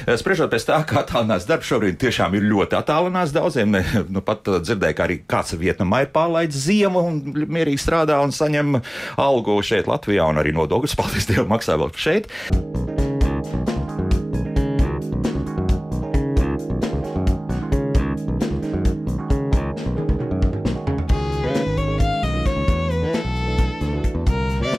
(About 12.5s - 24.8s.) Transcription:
Already playing: D#3 G#3 C#4 G#4
12.52 kick, closed hi-hat
12.75 B1, closed hi-hat
12.87 D#3 G#3 C#4 D#4
12.98 C#3, kick, snare, closed hi-hat
13.21 C#2 D#3 G#3 C#4 G#4, kick, closed hi-hat
13.44 snare, closed hi-hat
13.54 B1
13.66 D#3 G#3 C#4 F4, snare, closed hi-hat
13.76 C#2
13.87 D#3 G#3 C#4 G#4, muted fingered electric bass stroke, closed hi-hat
13.99 F#2
14.11 kick, closed hi-hat
14.33 B1 G#5, closed hi-hat
14.45 D#3 G#3 C#4 D#4
14.56 C#3 D#5, kick, closed hi-hat
14.79 C#2 D#3 G#3 C#4 F#4, kick, closed hi-hat
15.02 closed hi-hat
15.12 B1
15.23 D#3 G#3 C#4 F#4, snare, closed hi-hat
15.35 C#2
15.46 D#3 G#3 C#4 F#4, muted fingered electric bass stroke, closed hi-hat
15.58 F#2
15.69 kick, closed hi-hat
15.92 B1, closed hi-hat
16.02 D#3 G#3 C#4 D#4
16.14 C#3, kick, closed hi-hat
16.36 C#2 D#3 G#3 C#4 F4, kick, closed hi-hat
16.59 closed hi-hat
16.70 B1
16.81 D#3 G#3 C#4 F4, snare, closed hi-hat
16.93 C#2
17.03 D#3 G#3 C#4 F#4, muted fingered electric bass stroke, snare, closed hi-hat
17.16 F#2
17.27 kick, closed hi-hat
17.49 B1 F#5, snare, closed hi-hat
17.61 D#3 G#3 C#4 F4
17.72 C#3 C#5, kick, closed hi-hat
17.95 C#2 D#3 G#3 C#4 G#4, kick, closed hi-hat
18.17 closed hi-hat
18.28 B1
18.39 D#3 G#3 C#4 F4, snare, closed hi-hat
18.51 C#2
18.62 D#3 G#3 C#4 D#4, snare, closed hi-hat
18.73 F#2
18.85 kick, closed hi-hat
19.07 B1, closed hi-hat
19.18 D#3 G#3 C#4 F#4
19.30 C#3, kick, closed hi-hat
19.51 C#2 D#3 G#3 C#4 D#4, kick, closed hi-hat
19.76 snare
19.86 B1
19.96 D#3 G#3 C#4 G#4, high tom
20.09 C#2, kick
20.19 D#3 G#3 C#4 F#4, muted fingered electric bass stroke, mid tom
20.31 F#2
20.42 kick
20.53 mid tom
20.65 B1, snare
20.75 D#3 G#3 C#4 F#4
20.87 C#3, floor tom
20.98 floor tom
21.09 C#2 D#3 G#3 C#4 F#4 G#4, kick, crash
21.32 closed hi-hat
21.43 C#3 B4
21.54 D#3 G#3 C#4 D#4, snare, closed hi-hat
21.66 G#1
21.77 C#5, kick, closed hi-hat
21.87 D#3 G#3 C#4 G#4
22.00 F5, kick, closed hi-hat
22.23 B1 D#5, snare, closed hi-hat
22.33 D#3 G#3 C#4 F4
22.46 C#5, kick, snare, closed hi-hat
22.57 C#2
22.67 E2 E3 A3 D4 F#4, kick, closed hi-hat
22.91 B4, closed hi-hat
23.02 E3
23.13 E3 A3 D4 A4, snare, closed hi-hat
23.25 B1
23.36 closed hi-hat
23.47 E3 A3 D4 A4
23.58 kick, snare, closed hi-hat
23.81 D2, snare, closed hi-hat
23.93 E3 A3 D4 F#4
24.04 kick, closed hi-hat
24.15 E2
24.26 C2 D3 G3 C4 F4 A#4, kick, closed hi-hat
24.50 snare, closed hi-hat
24.60 C3 D5
24.71 D3 G3 C4 F4, snare, closed hi-hat

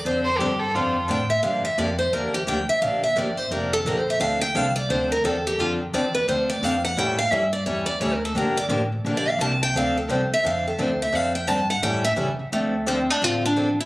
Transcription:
0.05 F2 D3 F3 C4 D4 A4 C5
0.25 C5
0.38 G2 D3 F3 C4 D4 G4 A4
0.59 A4
0.75 F2 D3 F3 C4 D4 F4 A4
1.08 A2 D3 F3 C4 D4 A4 G5
1.30 E5
1.43 G2 D3 F3 A#3 D4 G4 F5
1.64 E5, muted upright bass stroke
1.78 F2 D3 F3 A#3 D4 G4 D5
1.99 C5
2.13 E2 D3 F3 A#3 D4 G4 A#4
2.34 G4
2.47 D2 D3 F3 A#3 D4 G4 G5
2.69 E5, muted upright bass stroke
2.82 A#1 D3 F3 A#3 D4 G4 F5
3.03 E5
3.16 G1 D3 F3 A#3 D4 G4 D5
3.37 C5
3.51 F1 D3 F3 A#3 D4 G4 A#4
3.73 A4
3.85 A#1 D3 F3 A#3 D4 G4 A#4
3.99 C5
4.10 E5
4.20 D2 D3 F3 C4 D4 A4 F5
4.41 G5
4.55 C2 D3 F3 C4 D4 A4 F5
4.76 D5
4.89 D2 D3 F3 C4 D4 A4 C5
5.12 A#4
5.24 E2 D3 F3 C4 D4 A4
5.47 G4
5.58 F2 D3 F3 C4 D4 F4 A4
5.93 E2 D3 F3 C4 D4 A4 D5
6.15 B4
6.28 D2 D3 F3 C4 D4 A4 C5
6.50 D5
6.61 F2 D3 F3 C4 D4 A4 F5
6.85 F#5
6.96 A2 E3 G3 C#4 E4 A4 G5
7.18 F5
7.31 G2 E3 G3 C#4 E4 A4 E5
7.53 D5
7.66 E2 E3 G3 C#4 E4 A4 C#5
7.86 D5
8.00 D2 E3 G3 C#4 E4 A4 C#5
8.14 A#4
8.25 A4
8.35 G1 D3 F3 A#3 D4 G4 A#4
8.57 D5
8.69 A1 D3 F3 A#3 D4 G4
9.05 A#1 D3 F3 A#3 D4 G4
9.17 D5
9.29 F5
9.38 C2 D3 F3 A#3 D4 G4 A5
9.63 G5
9.74 D2 D3 F3 C4 D4 A4 F5
9.97 A4
10.09 C2 D3 F3 C4 D4 A4 C5
10.30 E5, muted upright bass stroke
10.43 F2 D3 F3 C4 D4 A4 F5
10.67 A4
10.78 D2 D3 F3 C4 D4 A4 C5
11.02 E5
11.12 F2 D3 F3 C4 D4 A4 F5
11.35 G5
11.47 G2 D3 F3 C4 D4 A4 A5
11.70 F#5
11.82 A2 E3 G3 C#4 E4 A4 G5
12.04 E5
12.16 C#3 E3 G3 C#4 E4 A4
12.39 muted upright bass stroke
12.52 D2 D3 F3 A3 C4 D4 A4
12.86 D3 F3 C4 D4 A4
13.10 D4
13.22 A1 D3 F3 C4 D4 F4 A4
13.45 D4
13.56 D3 F3 C4 D4 A4
13.80 E4

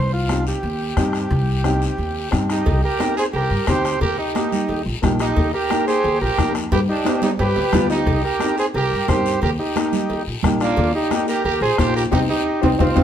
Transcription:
Already playing: C2 C5
0.13 F4
0.29 C4 D#4 G4, bombo rim, high conga, short guiro
0.47 G4, short guiro
0.63 D#2, high conga, long guiro
0.97 G2 C4 D#4 G4, bombo low, bombo rim, high conga, short guiro
1.13 bombo rim, short guiro
1.30 C2, bombo low, long guiro
1.64 C4 D#4 G4, bombo rim, high conga, short guiro
1.82 short guiro
1.98 D#2, high conga, long guiro
2.31 G2 C4 D#4 G4, bombo low, bombo rim, high conga, short guiro
2.50 D#4 G4, bombo rim, short guiro
2.66 C2, bombo low, cowbell, long guiro
2.83 G4 A#4
2.99 C4 D#4 G4, bombo rim, cowbell, high conga, short guiro
3.17 G#4 C5, short guiro
3.33 C2 G4 A#4, cowbell, high conga, long guiro
3.50 G2
3.66 D2 C4 D#4 G4 C5, bombo low, bombo rim, cowbell, high conga, short guiro
3.85 bombo rim, short guiro
4.01 D#2 G4 A#4, bombo low, cowbell, high conga, long guiro
4.18 D#4 G4
4.35 A#3 D#4 G4, bombo rim, cowbell, high conga, short guiro
4.52 low conga, short guiro
4.68 D#2, cowbell, high conga, long guiro
4.86 A#1
5.02 A#1 A#3 D#4 G4, bombo low, bombo rim, cowbell, high conga, low conga, low timbale, short guiro
5.19 D#4 G4, bombo rim, short guiro
5.36 D#2, bombo low, cowbell, high conga, long guiro
5.54 G4 A#4
5.70 A#3 D#4 G4, bombo rim, cowbell, high conga, short guiro
5.87 G4 G#4 C5, short guiro
6.04 D#2, cowbell, high conga, long guiro
6.21 A#1 G4 A#4
6.38 F2 A#3 D#4 G4, bombo low, bombo rim, cowbell, high conga, short guiro
6.55 bombo rim, short guiro
6.72 G2 G4 B4, bombo low, cowbell, high timbale, long guiro
6.89 D4 D#4 G4
7.05 B3 D4 G4, bombo rim, cowbell, high conga, high timbale, short guiro
7.22 D#4 G4, low conga, low timbale, short guiro
7.39 G2 G4 B4, cowbell, high conga, low timbale, long guiro
7.56 D2, low timbale
7.73 D2 B3 D4 F4, bombo low, bombo rim, cowbell, high conga, low conga, low timbale, short guiro
7.90 D#4 G4, low timbale, short guiro
8.06 C2, bombo low, cowbell, high conga, long guiro
8.24 G4 A#4
8.40 C4 D#4 G4, bombo rim, cowbell, high conga, short guiro
8.58 G#4 C5, short guiro
8.74 C2 G4 A#4, cowbell, high conga, long guiro
8.92 G2
9.08 G2 C4 D#4 G4 A#4 C5, bombo low, bombo rim, cowbell, high conga, low timbale, short guiro
9.26 short guiro
9.42 D#2 G4 A#4, bombo low, cowbell, high conga, long guiro
9.59 D#4 G4
9.76 A#3 D#4 G4, bombo rim, cowbell, high conga, short guiro
9.93 low conga, short guiro
10.09 D#2, cowbell, high conga, long guiro
10.27 A#1
10.43 A#1 A#3 D#4 G4, bombo low, bombo rim, cowbell, high conga, low conga, short guiro
10.60 A#3 D4 F4, bombo rim, short guiro
10.77 D#2, bombo low, cowbell, high conga, long guiro
10.94 D#4 G4
11.11 A#3 D#4 G4, bombo rim, cowbell, high conga, short guiro
11.28 G4 A#4, short guiro
11.45 D#2 G4 A#4, cowbell, high conga, long guiro
11.61 A#1 G#4 C5
11.78 A#1 A#3 D#4 F4 G4 C5, bombo low, bombo rim, cowbell, high conga, short guiro
11.96 G4 A#4, short guiro
12.11 C2 C4 D#4 G4, bombo low, high conga, high timbale, long guiro
12.29 D#4 G4
12.61 C2 C4 D#4 G4, bombo low, high conga, high timbale, long guiro
12.79 C2 C4 D#4 F4 G4, bombo low, high conga, high timbale, long guiro
12.95 C2 C4 D#4 G4, bombo low, high conga, high timbale, long guiro

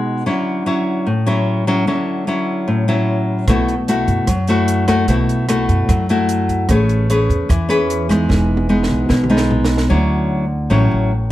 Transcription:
Already playing: B2 G#3 D#4 F#4
0.26 D3 F#3 C#4 E4
0.66 F#3 C#4 E4
1.06 A2
1.27 F#3 C#4 E4
1.67 F#3 C#4 E4
1.87 D3 F#3 C#4 E4
2.27 F#3 C#4 E4
2.68 A2
2.88 F#3 C#4 E4
3.47 B1 B2 A3 E4 F#4, kick, cross-stick, closed hi-hat
3.68 closed hi-hat
3.88 A3 E4 F#4, closed hi-hat
4.07 F#2, kick, closed hi-hat
4.27 F#2 F#3, kick, cross-stick, closed hi-hat
4.47 A3 E4 F#4, closed hi-hat
4.68 closed hi-hat
4.88 A3 E4 F#4, kick, cross-stick, closed hi-hat
5.08 B1 B2 A3 E4 F#4, kick, closed hi-hat
5.29 closed hi-hat
5.49 A3 E4 F#4, cross-stick, closed hi-hat
5.69 F#2, kick, closed hi-hat
5.89 F#2 F#3, kick, cross-stick, closed hi-hat
6.09 A3 E4 F#4, closed hi-hat
6.29 closed hi-hat
6.49 kick, closed hi-hat
6.69 A1 A3 C#4 G#4 B4, kick, cross-stick, closed hi-hat
6.89 closed hi-hat
7.10 C#4 G#4 B4, closed hi-hat
7.29 E2, kick, closed hi-hat
7.49 E2 E3, kick, cross-stick, closed hi-hat
7.69 C#4 G#4 B4, closed hi-hat
7.90 closed hi-hat
8.09 G#3 B3 D#4, kick, cross-stick, closed hi-hat
8.29 E1 E3, kick, snare
8.57 high tom
8.69 G#3 B3 D#4
8.83 snare
8.90 B1
9.09 B1 B2, kick, snare
9.24 mid tom
9.30 G#3 B3 D#4
9.37 snare
9.51 floor tom
9.65 snare
9.78 snare
9.89 D2 D3 F#3 C#4 E4
10.70 A1 A2 F#3 C#4 E4
10.91 A1

